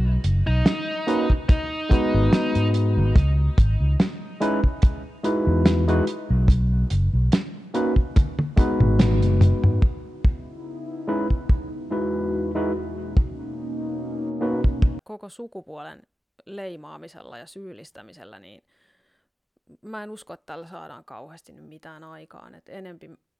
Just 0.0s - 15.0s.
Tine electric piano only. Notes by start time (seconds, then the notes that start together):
1.07 A#3 C#4 D#4 F#4 B4
1.89 G#3 B3 D#4 F#4 B4
4.40 G#3 C#4 D#4 E4 B4
5.23 G#3 D#4 E4 F#4 B4
5.88 G#3 D#4 E4 F#4 B4
7.74 A#3 C#4 D#4 F#4 B4
8.56 G#3 B3 D#4 F#4 B4
11.07 G#3 C#4 D#4 E4 B4
11.91 G#3 D#4 E4 F#4 B4
12.55 G#3 D#4 E4 F#4 B4
14.41 A#3 C#4 D#4 F#4 B4